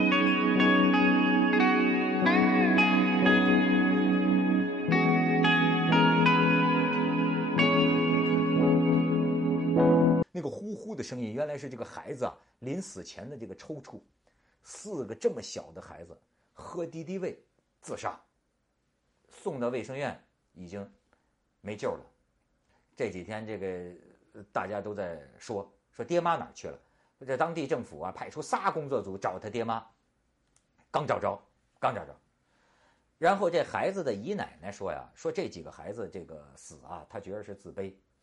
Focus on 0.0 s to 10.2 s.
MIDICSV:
0, 0, Header, 1, 3, 480
1, 0, Start_track
1, 0, Tempo, 666667
1, 1625, Time_signature, 4, 2, 24, 8
1, 7363, End_track
2, 0, Start_track
2, 0, Title_t, "Clean electric guitar"
2, 0, Program_c, 0, 27
2, 0, Note_on_c, 0, 75, 109
2, 82, Note_off_c, 0, 75, 0
2, 85, Note_on_c, 0, 73, 97
2, 422, Note_off_c, 0, 73, 0
2, 431, Note_on_c, 0, 73, 98
2, 674, Note_on_c, 0, 68, 94
2, 675, Note_off_c, 0, 73, 0
2, 1093, Note_off_c, 0, 68, 0
2, 1102, Note_on_c, 0, 68, 67
2, 1146, Note_off_c, 0, 68, 0
2, 1151, Note_on_c, 0, 66, 92
2, 1619, Note_off_c, 0, 66, 0
2, 1628, Note_on_c, 0, 66, 93
2, 1938, Note_off_c, 0, 66, 0
2, 1938, Note_on_c, 0, 64, 93
2, 2002, Note_on_c, 0, 68, 80
2, 2012, Note_off_c, 0, 64, 0
2, 2339, Note_off_c, 0, 68, 0
2, 2347, Note_on_c, 0, 68, 81
2, 2797, Note_off_c, 0, 68, 0
2, 3543, Note_on_c, 0, 66, 87
2, 3919, Note_on_c, 0, 68, 81
2, 3930, Note_off_c, 0, 66, 0
2, 4262, Note_off_c, 0, 68, 0
2, 4264, Note_on_c, 0, 70, 86
2, 4503, Note_off_c, 0, 70, 0
2, 4506, Note_on_c, 0, 71, 92
2, 5462, Note_off_c, 0, 71, 0
2, 5465, Note_on_c, 0, 73, 109
2, 7116, Note_off_c, 0, 73, 0
2, 7363, End_track
3, 0, Start_track
3, 0, Title_t, "Tine electric piano"
3, 0, Program_c, 1, 4
3, 0, Control_c, 1, 64, 127
3, 0, Note_on_c, 1, 54, 71
3, 0, Note_on_c, 1, 59, 65
3, 0, Note_on_c, 1, 61, 65
3, 0, Note_on_c, 1, 63, 68
3, 0, Note_on_c, 1, 68, 82
3, 387, Note_off_c, 1, 54, 0
3, 392, Note_off_c, 1, 59, 0
3, 398, Note_on_c, 1, 54, 69
3, 399, Note_off_c, 1, 61, 0
3, 404, Note_off_c, 1, 63, 0
3, 411, Note_on_c, 1, 59, 62
3, 412, Note_off_c, 1, 68, 0
3, 425, Note_on_c, 1, 61, 62
3, 436, Note_on_c, 1, 63, 62
3, 448, Note_on_c, 1, 68, 76
3, 1586, Note_off_c, 1, 54, 0
3, 1593, Note_off_c, 1, 59, 0
3, 1599, Note_on_c, 1, 54, 72
3, 1600, Note_off_c, 1, 61, 0
3, 1605, Note_off_c, 1, 63, 0
3, 1611, Note_off_c, 1, 68, 0
3, 1611, Note_on_c, 1, 59, 64
3, 1624, Note_on_c, 1, 61, 62
3, 1636, Note_on_c, 1, 63, 65
3, 1650, Note_on_c, 1, 68, 76
3, 2307, Note_off_c, 1, 54, 0
3, 2313, Note_off_c, 1, 59, 0
3, 2318, Note_on_c, 1, 54, 73
3, 2319, Note_off_c, 1, 61, 0
3, 2325, Note_off_c, 1, 63, 0
3, 2331, Note_on_c, 1, 59, 68
3, 2332, Note_off_c, 1, 68, 0
3, 2341, Note_on_c, 1, 61, 69
3, 2355, Note_on_c, 1, 63, 70
3, 2368, Note_on_c, 1, 68, 80
3, 3279, Note_off_c, 1, 54, 0
3, 3286, Note_off_c, 1, 59, 0
3, 3291, Note_off_c, 1, 61, 0
3, 3298, Note_off_c, 1, 63, 0
3, 3304, Note_off_c, 1, 68, 0
3, 3315, Control_c, 1, 64, 0
3, 3436, Control_c, 1, 64, 127
3, 3514, Note_on_c, 1, 52, 74
3, 3526, Note_on_c, 1, 56, 70
3, 3541, Note_on_c, 1, 59, 65
3, 3554, Note_on_c, 1, 61, 69
3, 3565, Note_on_c, 1, 68, 83
3, 4224, Note_off_c, 1, 52, 0
3, 4230, Note_off_c, 1, 56, 0
3, 4237, Note_on_c, 1, 52, 72
3, 4238, Note_off_c, 1, 59, 0
3, 4245, Note_off_c, 1, 61, 0
3, 4249, Note_on_c, 1, 56, 65
3, 4250, Note_off_c, 1, 68, 0
3, 4262, Note_on_c, 1, 59, 63
3, 4275, Note_on_c, 1, 61, 65
3, 4286, Note_on_c, 1, 68, 76
3, 5426, Note_off_c, 1, 52, 0
3, 5432, Note_off_c, 1, 56, 0
3, 5438, Note_off_c, 1, 59, 0
3, 5442, Note_on_c, 1, 52, 73
3, 5445, Note_off_c, 1, 61, 0
3, 5450, Note_off_c, 1, 68, 0
3, 5456, Note_on_c, 1, 56, 63
3, 5469, Note_on_c, 1, 59, 64
3, 5481, Note_on_c, 1, 61, 65
3, 5493, Note_on_c, 1, 68, 77
3, 6148, Note_off_c, 1, 52, 0
3, 6155, Note_off_c, 1, 56, 0
3, 6161, Note_on_c, 1, 52, 68
3, 6162, Note_off_c, 1, 59, 0
3, 6168, Note_off_c, 1, 61, 0
3, 6173, Note_on_c, 1, 56, 62
3, 6174, Note_off_c, 1, 68, 0
3, 6187, Note_on_c, 1, 59, 63
3, 6198, Note_on_c, 1, 61, 64
3, 6211, Note_on_c, 1, 68, 80
3, 7001, Note_off_c, 1, 52, 0
3, 7006, Note_off_c, 1, 56, 0
3, 7014, Note_off_c, 1, 59, 0
3, 7019, Note_off_c, 1, 61, 0
3, 7026, Note_off_c, 1, 68, 0
3, 7026, Note_on_c, 1, 52, 99
3, 7034, Note_on_c, 1, 56, 90
3, 7040, Note_on_c, 1, 59, 86
3, 7047, Note_on_c, 1, 61, 89
3, 7053, Note_on_c, 1, 71, 105
3, 7353, Note_off_c, 1, 52, 0
3, 7357, Note_off_c, 1, 56, 0
3, 7360, Note_off_c, 1, 59, 0
3, 7363, Note_off_c, 1, 61, 0
3, 7363, Note_off_c, 1, 71, 0
3, 7363, End_track
0, 0, End_of_file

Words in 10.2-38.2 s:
那个呼呼的声音，原来是这个孩子啊临死前的这个抽搐。四个这么小的孩子喝敌敌畏自杀，送到卫生院已经没救了。这几天这个大家都在说。说爹妈哪去了？这当地政府啊，派出仨工作组找他爹妈，刚找着，刚找着。然后这孩子的姨奶奶说呀：“说这几个孩子这个死啊，他觉得是自卑，